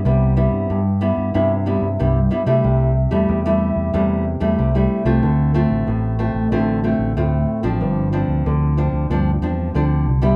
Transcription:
<<
  \new Staff \with { instrumentName = "Nylon-string guitar" } { \time 4/4 \key c \major \tempo 4 = 93 << { <g b e'>8 <g b e'>8. r16 <g b e'>8 <g b e'>16 r16 <g b e'>16 r16 <g b e'>16 r16 <g b e'>16 <g a e'>16~ | <g a e'>8 r16 <g a e'>8 <g a e'>8. <g a e'>8 r16 <g a e'>8 <g a e'>8 <a c' f'>16~ | <a c' f'>8 <a c' f'>4 <a c' f'>8 <a c' f'>8 <a c' f'>8 <a c' f'>8. <f c' d'>16~ | <f c' d'>8 <f c' d'>4 <f c' d'>8 <f c' d'>16 r16 <f c' d'>8 <f c' d'>8 r16 <g b e'>16 | } \\ { c4 g,4 c4 g,4 | c4 c4 c4 c4 | d4 a,4 d4 a,4 | g,4 d4 g,4 d4 | } >> }
  \new Staff \with { instrumentName = "Fingered electric bass" } { \clef bass \time 4/4 \key c \major c,8. g,16 g,8. g,16 g,8. g,16 c,8 r16 c16 | c,8. e,16 e,8. e,16 e,8. e,16 c,8 r16 c,16 | d,8. a,,16 a,,8. a,,16 a,,8. a,,16 d,8 r16 a,,16 | g,,8. d,16 d,8. d,16 d,8 e,8 d,8 c,8 | }
>>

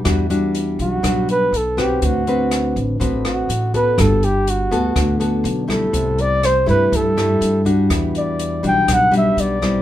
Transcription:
<<
  \new Staff \with { instrumentName = "Flugelhorn" } { \time 4/4 \key e \minor \tempo 4 = 122 r4. fis'4 b'8 a'8 g'8 | fis'4. r4 fis'4 b'8 | a'8 g'8 fis'4. r4 a'8~ | a'8 d''8 c''8 b'8 a'4. r8 |
r8 d''4 g''8 fis''8 e''8 d''4 | }
  \new Staff \with { instrumentName = "Nylon-string guitar" } { \time 4/4 \key e \minor << { <g d' fis'>8 <g d' fis'>4. <g d' fis'>4 r8 <c' fis' b'>8~ | <c' fis' b'>8 <c' fis' b'>4. <c' fis' b'>4 r8 <b fis' a'>8~ | <b fis' a'>8 r4 <b fis' a'>4 <b fis' a'>4 <g a e'>8~ | <g a e'>4. <g a e'>4 <g a e'>4 <g d' fis'>8~ |
<g d' fis'>4. <g d' fis'>4 <g d' fis'>4 <g c' e'>8 | } \\ { e2 b,2 | d2 a,2 | g2 d2 | c2 g,2 |
e2 b,2 | } >> }
  \new Staff \with { instrumentName = "Upright bass" } { \clef bass \time 4/4 \key e \minor e,4. b,,8 b,,4 b,,4 | d,4. a,,8 a,,4 a,,4 | g,,4. d,8 d,4 b,,4 | c,4. g,8 g,4 g,4 |
e,4. b,,8 b,,4 b,,4 | }
  \new DrumStaff \with { instrumentName = "Drums" } \drummode { \time 4/4 <hh bd ss>8 hh8 hh8 <hh bd>8 <hh bd ss>8 hh8 hh8 <hh bd ss>8 | <hh bd>8 hh8 <hh ss>8 <hh bd>8 <hh bd>8 <hh ss>8 hh8 <hh bd>8 | <hh bd ss>8 hh8 hh8 <hh bd>8 <hh bd ss>8 hh8 hh8 <hh bd ss>8 | <hh bd>8 hh8 <hh ss>8 <hh bd>8 <hh bd>8 <hh ss>8 hh8 <hh bd>8 |
<hh bd ss>8 hh8 hh8 <hh bd>8 <hh bd ss>8 hh8 hh8 <hh bd ss>8 | }
>>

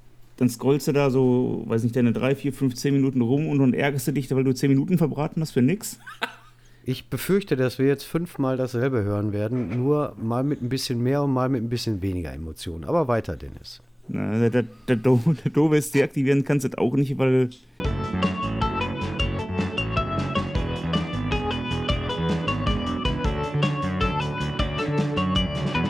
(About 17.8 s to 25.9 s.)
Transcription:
<<
  \new Staff \with { instrumentName = "Clean electric guitar" } { \time 7/8 \key e \mixolydian \tempo 4 = 156 a'4 cis''4 a'8 b'4 | cis''8 a'4 cis''8 e''4 cis''8 | b'4 d''4 gis'8 b'4 | d''8 b'4 cis''8 d''4 b'8 |
a'4 cis''4 a'8 b'4 | d''8 a'4 cis''8 d''4 b'8 | }
  \new Staff \with { instrumentName = "Clean electric guitar" } { \time 7/8 \key e \mixolydian << { <a e' a'>8 e'8 a4 e'4 a'8 | <a e' a'>8 e'8 a2~ a8 | <d' gis'>8 fis'16 gis'16 d'4 gis'4 gis'8 | <d' gis'>8 gis'8 d'2~ d'8 |
<cis' d' fis'>8 d'8 cis'4 d'4 fis'8 | <cis' d' fis'>8 d'2. | } \\ { fis,4. fis4 cis4 | fis,4. fis8 b,8 cis8 d8 | e4. b4 b,4 | e4. b8 gis8 fis8 e8 |
d4. fis4 a,4 | d4. fis8 d8 cis8 b,8 | } >> }
  \new Staff \with { instrumentName = "Fingered electric bass" } { \clef bass \time 7/8 \key e \mixolydian fis,,8 r16 fis,8 r16 a,,8. fis,,8 r16 fis,,16 r16 | fis,,8 r16 fis,8 r16 a,,8. fis,,8 r16 fis,,16 r16 | e,,8 r16 e,8 r16 gis,,8. e,,8 r16 e,,16 r16 | e,,8 r16 e,8 r16 gis,,8. e,,8 r16 cis,16 r16 |
d,8 r16 d8 r16 fis,8. d,8 r16 d,16 r16 | d,8 r16 d8 r16 fis,8. d,8 r16 e,16 r16 | }
  \new DrumStaff \with { instrumentName = "Drums" } \drummode { \time 7/8 <hh bd>8 hh8 <hh sn>8 hh8 <hh bd>8 hh8 <hh sn>8 | <hh bd>8 hh8 <hh sn>8 hh8 bd8 sn8 sn8 | <hh bd>8 hh8 <hh sn>8 hh8 <hh bd sn>8 hh8 hh8 | <hh bd>8 hh8 <hh sn>8 <hh sn>8 <hh bd sn>8 hh8 <hh bd sn>8 |
<hh bd>8 hh8 <hh sn>8 hh8 <hh bd>8 hh8 hh8 | <hh bd>8 <hh sn>8 <hh sn>8 hh8 <hh bd>8 <hh sn>16 sn8 sn16 | }
>>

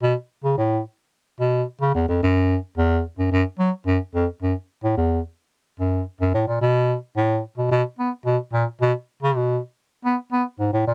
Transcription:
\new Staff \with { instrumentName = "Bass clarinet" } { \clef bass \time 4/4 \key b \mixolydian \tempo 4 = 109 b,16 r8 cis16 a,8 r4 b,8 r16 cis16 e,16 eis,16 | fis,8. r16 e,8 r16 fis,16 fis,16 r16 fis16 r16 fis,16 r16 eis,16 r16 | fis,16 r8 a,16 e,8 r4 fis,8 r16 fis,16 a,16 ais,16 | b,8. r16 a,8 r16 b,16 b,16 r16 b16 r16 b,16 r16 ais,16 r16 |
b,16 r8 cis16 b,8 r8. b16 r16 b16 r16 gis,16 a,16 ais,16 | }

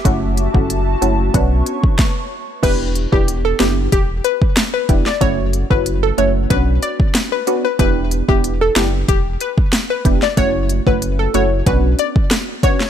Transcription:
<<
  \new Staff \with { instrumentName = "Analog synth pad" } { \time 4/4 \key e \dorian \tempo 4 = 93 <fis' e'' a''>2 <b' cis'' cis'''>4 r4 | r1 | r1 | r1 |
r1 | }
  \new Staff \with { instrumentName = "Synth pluck" } { \time 4/4 \key e \dorian r1 | b'8 r16 g'16 r16 a'16 g'16 r16 g'16 r16 b'16 r8 b'16 r16 d''16 | cis''8 r16 b'16 r16 a'16 cis''16 r16 b'16 r16 d''16 r8 b'16 r16 b'16 | b'8 r16 g'16 r16 a'16 g'16 r16 g'16 r16 b'16 r8 b'16 r16 d''16 |
cis''8 r16 b'16 r16 a'16 cis''16 r16 b'16 r16 d''16 r8. cis''16 r16 | }
  \new Staff \with { instrumentName = "Synth stab" } { \time 4/4 \key e \dorian <a cis' e' fis'>8. <a cis' e' fis'>8. <a cis' e' fis'>8 <b cis' d' fis'>4 r4 | <b d' e' g'>8. <b d' e' g'>8. <b d' e' g'>8 r4. <b d' e' g'>16 r16 | <a cis' e' fis'>8. <a cis' e' fis'>8. <a cis' e' fis'>8 <b cis' d' fis'>4. <b cis' d' fis'>16 r16 | <b d' e' g'>8. <b d' e' g'>8. <b d' e' g'>8 r4. <b d' e' g'>16 r16 |
<a cis' e' fis'>8. <a cis' e' fis'>8. <a cis' e' fis'>8 <b cis' d' fis'>4. <b cis' d' fis'>16 r16 | }
  \new Staff \with { instrumentName = "Sub bass" } { \clef bass \time 4/4 \key e \dorian fis,,8. fis,,8. fis,,8 b,,8 r4. | e,,8. e,,8. fis,,8 e,,8 r4 e,,16 r16 | fis,,8. fis,,8. fis,,8 b,,8 r4. | e,,8. e,,8. fis,,8 e,,8 r4 e,,16 r16 |
fis,,8. fis,,8. fis,,8 b,,8 r4. | }
  \new DrumStaff \with { instrumentName = "Drums" } \drummode { \time 4/4 <hh bd>8 hh16 bd16 hh8 hh8 <hh bd>8 hh16 bd16 <bd sn>4 | <cymc hh bd>8 hh16 bd16 hh8 <hh sn>8 <hh bd>8 hh16 bd16 <hh sn>8 <hh bd>16 sn16 | <hh bd>8 hh16 bd16 hh8 hh8 <hh bd>8 hh16 bd16 <hh sn>8 hh8 | <hh bd>8 hh16 bd16 hh8 <hh sn>8 <hh bd>8 hh16 bd16 <hh sn>8 <hh bd>16 sn16 |
<hh bd>8 hh16 bd16 hh8 hh8 <hh bd>8 hh16 bd16 <hh ss sn>8 <hh bd>16 sn16 | }
>>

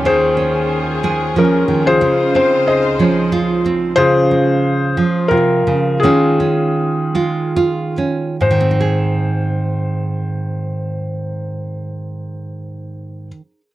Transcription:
<<
  \new Staff \with { instrumentName = "Felt piano" } { \time 3/4 \key aes \major \tempo 4 = 84 << { c''2 bes'8. c''16~ | c''8 c''8 ees''4. r8 | c''2 bes'4 | aes'2~ aes'8 r8 |
c''2.~ | c''2. | } \\ { aes'2 des'8. <f' aes'>16~ | <f' aes'>4 <aes' c''>4. r8 | <f' aes'>2 f'4 | <des' f'>2~ <des' f'>8 r8 |
r2. | r2. | } >> }
  \new Staff \with { instrumentName = "String section" } { \time 3/4 \key aes \major <ees, ees des' f' aes'>2. | <des, des ees' f' c''>2. | r2. | r2. |
r2. | r2. | }
  \new Staff \with { instrumentName = "Nylon-string guitar" } { \clef bass \time 3/4 \key aes \major << { r8 des'4 aes'4. | r8 c'4 des'8 f'8 c'8 | r8 aes2~ aes8 | <aes des' f'>8 des'4 f'8 f'8 des'8 |
<ees c' ees' aes'>2.~ | <ees c' ees' aes'>2. | } \\ { ees4. aes8 f8 ees8 | des4. f4. | des4. f8 c8 des8 | ees4. aes4. |
aes,2.~ | aes,2. | } >> }
>>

